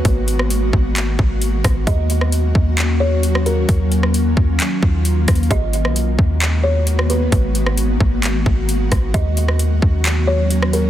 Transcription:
0.00 1.83 D#3 medium
0.00 1.83 G#3 medium
0.00 9.10 A#3 medium
0.00 1.83 B3 medium
0.00 1.83 F#4 medium
0.05 0.71 G#1 loud
0.05 kick loud
0.05 closed hi-hat medium
0.28 closed hi-hat medium
0.39 cross-stick loud
0.50 closed hi-hat medium
0.73 1.17 G#1 loud
0.73 kick medium
0.96 clap loud
0.96 closed hi-hat medium
1.19 1.62 G#1 loud
1.19 kick medium
1.42 closed hi-hat medium
1.64 1.86 G#1 loud
1.64 kick loud
1.64 cross-stick loud
1.64 closed hi-hat medium
1.87 2.52 D#2 loud
1.87 10.89 D#3 medium
1.87 5.47 F#3 medium
1.87 5.47 C#4 medium
1.87 3.67 F#4 medium
1.87 2.30 D#5 loud
1.87 kick loud
1.87 closed hi-hat medium
2.10 closed hi-hat medium
2.21 cross-stick loud
2.32 closed hi-hat medium
2.55 3.65 D#2 loud
2.55 kick medium
2.78 clap loud
2.78 closed hi-hat medium
3.00 3.43 C#5 medium
3.23 closed hi-hat medium
3.35 cross-stick loud
3.46 3.68 A#4 medium
3.46 closed hi-hat medium
3.69 4.34 D#2 loud
3.69 5.49 F4 medium
3.69 kick loud
3.69 closed hi-hat medium
3.92 closed hi-hat medium
4.03 cross-stick loud
4.14 closed hi-hat medium
4.37 4.59 D#2 loud
4.37 kick medium
4.60 clap loud
4.60 closed hi-hat medium
4.83 5.26 D#2 loud
4.83 kick medium
5.05 closed hi-hat medium
5.28 5.50 D#2 loud
5.28 kick loud
5.28 cross-stick loud
5.28 closed hi-hat medium
5.35 closed hi-hat medium
5.43 closed hi-hat soft
5.50 5.86 G#1 loud
5.50 9.11 G#3 medium
5.50 9.11 B3 medium
5.50 10.89 F#4 medium
5.50 5.94 D#5 loud
5.50 kick loud
5.50 closed hi-hat medium
5.73 closed hi-hat medium
5.85 6.17 B1 loud
5.85 cross-stick loud
5.96 closed hi-hat medium
6.19 7.28 D#2 loud
6.19 kick medium
6.41 clap loud
6.41 closed hi-hat medium
6.63 7.07 C#5 medium
6.87 closed hi-hat medium
6.99 cross-stick loud
7.10 7.31 B4 medium
7.10 closed hi-hat medium
7.32 7.98 G#1 loud
7.32 kick loud
7.32 closed hi-hat medium
7.55 closed hi-hat medium
7.67 cross-stick loud
7.78 closed hi-hat medium
8.00 8.44 G#1 loud
8.00 kick medium
8.23 clap loud
8.23 closed hi-hat medium
8.46 8.90 G#1 loud
8.46 kick loud
8.69 closed hi-hat medium
8.92 9.13 G#1 loud
8.92 kick medium
8.92 cross-stick loud
8.92 closed hi-hat medium
9.14 9.80 D#2 loud
9.14 10.89 F#3 medium
9.14 10.89 A#3 medium
9.14 10.89 C#4 medium
9.14 9.57 D#5 loud
9.14 kick loud
9.14 closed hi-hat medium
9.37 closed hi-hat medium
9.48 cross-stick loud
9.59 closed hi-hat medium
9.82 10.89 D#2 loud
9.82 kick medium
10.05 clap loud
10.05 closed hi-hat medium
10.27 10.70 C#5 medium
10.50 closed hi-hat medium
10.63 cross-stick loud
10.73 10.89 A#4 medium
10.73 closed hi-hat medium

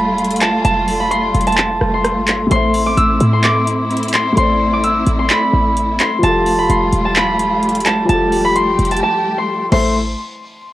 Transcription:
0.00 0.61 E1 loud
0.00 2.47 G3 medium
0.00 6.19 A3 medium
0.00 2.47 F4 medium
0.00 0.41 A5 medium
0.00 1.00 B5 medium
0.18 closed hi-hat soft
0.25 closed hi-hat medium
0.31 closed hi-hat medium
0.36 closed hi-hat medium
0.41 0.64 A5 medium
0.41 clap loud
0.41 closed hi-hat medium
0.65 1.32 F1 loud
0.65 1.47 A5 loud
0.65 closed hi-hat medium
0.88 open hi-hat medium
1.00 1.17 B5 medium
1.11 1.93 C6 loud
1.11 closed hi-hat medium
1.35 1.79 F1 loud
1.35 closed hi-hat medium
1.41 closed hi-hat medium
1.47 1.58 A5 medium
1.47 closed hi-hat medium
1.52 closed hi-hat medium
1.58 3.03 A5 medium
1.58 clap loud
1.81 2.18 F1 loud
1.81 cross-stick medium
1.94 2.51 C6 medium
2.04 cross-stick medium
2.04 closed hi-hat medium
2.17 2.49 G1 loud
2.27 clap loud
2.27 closed hi-hat medium
2.47 4.31 A3 medium
2.47 4.33 A4 medium
2.51 2.96 A1 loud
2.51 6.19 C4 medium
2.51 6.19 E4 medium
2.51 4.34 C5 medium
2.51 3.33 C6 loud
2.51 closed hi-hat medium
2.56 4.36 E5 medium
2.74 open hi-hat medium
2.86 3.43 D6 medium
2.97 3.20 A1 loud
2.97 4.11 E6 medium
2.97 closed hi-hat medium
3.20 4.33 A2 loud
3.20 closed hi-hat medium
3.33 4.13 C6 medium
3.44 4.66 D6 medium
3.44 clap loud
3.44 closed hi-hat medium
3.67 closed hi-hat medium
3.91 closed hi-hat soft
3.97 closed hi-hat medium
4.03 closed hi-hat medium
4.08 closed hi-hat medium
4.13 4.37 C6 medium
4.13 clap medium
4.13 closed hi-hat medium
4.33 6.17 A3 medium
4.33 6.19 A4 medium
4.37 5.04 A1 loud
4.37 6.20 C5 medium
4.37 5.19 C6 loud
4.37 closed hi-hat medium
4.42 6.22 D5 medium
4.73 5.95 D6 medium
4.84 5.97 E6 medium
4.84 closed hi-hat medium
5.07 5.29 A1 loud
5.07 closed hi-hat medium
5.19 5.36 C6 medium
5.30 6.06 B5 medium
5.30 clap loud
5.30 closed hi-hat medium
5.53 5.98 A1 loud
5.77 closed hi-hat medium
6.00 6.65 C6 medium
6.00 clap loud
6.00 closed hi-hat medium
6.19 8.03 F3 medium
6.19 8.05 F4 medium
6.23 6.68 F1 loud
6.23 9.68 G3 medium
6.23 9.68 A3 medium
6.23 8.07 F4 medium
6.23 8.06 G4 medium
6.23 7.05 A5 loud
6.23 closed hi-hat medium
6.28 8.08 A4 medium
6.46 open hi-hat medium
6.59 6.76 B5 medium
6.70 6.92 F1 loud
6.70 7.22 C6 medium
6.70 closed hi-hat medium
6.93 8.05 E1 loud
6.93 closed hi-hat medium
7.05 7.85 A5 medium
7.16 8.44 B5 medium
7.16 clap loud
7.16 closed hi-hat medium
7.39 closed hi-hat medium
7.63 closed hi-hat soft
7.69 closed hi-hat medium
7.75 closed hi-hat medium
7.80 closed hi-hat medium
7.86 8.09 A5 medium
7.86 clap loud
7.86 closed hi-hat medium
8.05 9.67 F3 medium
8.05 9.68 F4 medium
8.05 8.42 A5 loud
8.09 8.76 F1 loud
8.09 9.70 G4 medium
8.09 closed hi-hat medium
8.14 9.70 A4 medium
8.32 open hi-hat medium
8.45 8.54 B5 medium
8.55 8.89 C6 loud
8.55 closed hi-hat medium
8.79 9.01 F1 loud
8.79 closed hi-hat medium
8.85 closed hi-hat medium
8.91 9.01 A5 medium
8.91 closed hi-hat medium
8.97 closed hi-hat medium
9.03 9.36 A5 medium
9.38 9.70 C6 medium
9.72 10.15 A1 loud
9.72 9.93 A3 medium
9.72 9.93 E4 medium
9.72 9.93 A4 medium
9.72 9.93 C5 medium
9.72 9.93 E5 loud
9.72 9.94 C6 medium
9.72 crash medium

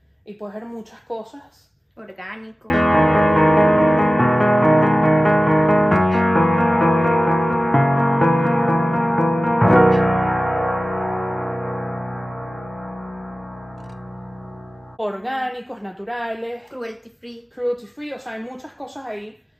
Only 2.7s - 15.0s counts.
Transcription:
2.70 5.87 E2 medium
2.70 3.14 G#3 soft
2.94 3.34 D#3 soft
3.15 3.55 G#3 soft
3.36 3.76 D#3 soft
3.57 3.97 G#3 soft
3.77 4.61 D#3 soft
3.99 4.39 G#3 soft
4.19 5.87 B2 medium
4.40 4.81 G#3 soft
4.62 5.02 D#3 soft
4.82 5.24 G#3 soft
5.03 5.45 D#3 soft
5.25 5.67 G#3 soft
5.47 5.89 D#3 soft
5.69 5.90 G#3 soft
5.91 9.62 F#2 medium
6.14 6.57 A#3 soft
6.35 6.79 E3 soft
6.58 7.03 A#3 soft
6.81 7.26 E3 soft
7.04 7.49 A#3 soft
7.27 8.20 E3 soft
7.50 7.95 A#3 soft
7.74 9.65 C#3 soft
7.97 8.43 A#3 soft
8.21 8.66 E3 soft
8.44 8.92 A#3 soft
8.68 9.16 E3 soft
8.93 9.42 A#3 soft
9.18 9.67 E3 soft
9.44 9.68 A#3 soft
9.61 13.72 B1 soft
9.61 13.75 F#2 soft
9.67 13.78 D#3 soft
9.67 13.81 B3 soft
9.73 13.84 F#4 soft
9.73 13.87 A#4 soft

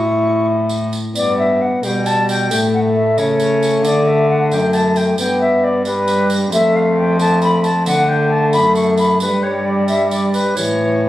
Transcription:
0.00 0.93 A2 medium
0.00 0.93 E4 medium
0.00 0.46 C#6 medium
0.69 tambourine medium
0.93 tambourine medium
1.15 1.79 G2 medium
1.15 1.86 B3 medium
1.15 1.36 D5 medium
1.15 tambourine medium
1.38 1.63 E5 medium
1.61 1.82 F#5 medium
1.83 2.52 B2 medium
1.83 2.51 G3 medium
1.83 2.08 G5 medium
1.83 tambourine soft
2.06 2.28 A5 medium
2.06 tambourine medium
2.29 2.50 G5 medium
2.29 tambourine medium
2.51 3.19 A2 medium
2.51 5.15 A3 medium
2.51 2.57 G5 loud
2.51 tambourine medium
2.74 2.80 F#5 medium
2.96 3.19 E5 medium
3.18 3.84 C#3 medium
3.18 3.85 C#5 medium
3.18 tambourine soft
3.40 tambourine soft
3.62 tambourine soft
3.85 4.53 D3 medium
3.85 4.08 D5 medium
3.85 tambourine medium
4.07 4.28 E5 medium
4.29 4.50 F#5 medium
4.51 5.18 F#2 medium
4.51 4.75 G5 medium
4.51 tambourine soft
4.73 4.98 A5 medium
4.73 tambourine soft
4.96 5.17 G5 medium
4.96 tambourine soft
5.18 6.49 G2 medium
5.18 5.84 B3 medium
5.18 5.40 G5 loud
5.18 tambourine medium
5.41 5.65 E5 medium
5.64 5.85 D5 medium
5.85 6.51 G3 medium
5.85 6.28 B4 medium
5.85 tambourine soft
6.08 tambourine medium
6.30 tambourine medium
6.52 7.88 F2 medium
6.52 7.16 A3 medium
6.52 6.77 E5 loud
6.52 tambourine medium
6.75 6.97 F5 medium
6.98 7.20 G5 medium
7.19 7.69 A3 medium
7.19 7.42 A5 loud
7.19 tambourine medium
7.42 7.63 B5 medium
7.42 tambourine medium
7.64 7.86 A5 medium
7.64 tambourine medium
7.86 8.55 D3 medium
7.86 9.18 A3 medium
7.86 8.10 F#5 loud
7.86 tambourine medium
8.08 8.30 G5 medium
8.30 8.52 A5 medium
8.53 9.22 F#2 medium
8.53 8.75 B5 loud
8.53 tambourine soft
8.75 8.97 C#6 medium
8.75 tambourine soft
8.97 9.20 B5 medium
8.97 tambourine soft
9.20 10.58 G2 medium
9.20 10.54 G3 medium
9.20 9.44 B4 medium
9.20 tambourine medium
9.43 9.66 C#5 medium
9.65 9.87 D5 medium
9.88 10.10 E5 medium
9.88 tambourine soft
10.11 10.33 D5 medium
10.11 tambourine medium
10.33 10.57 B4 medium
10.33 tambourine soft
10.56 11.08 A2 medium
10.56 11.08 E3 medium
10.56 11.08 C#5 medium
10.56 tambourine medium

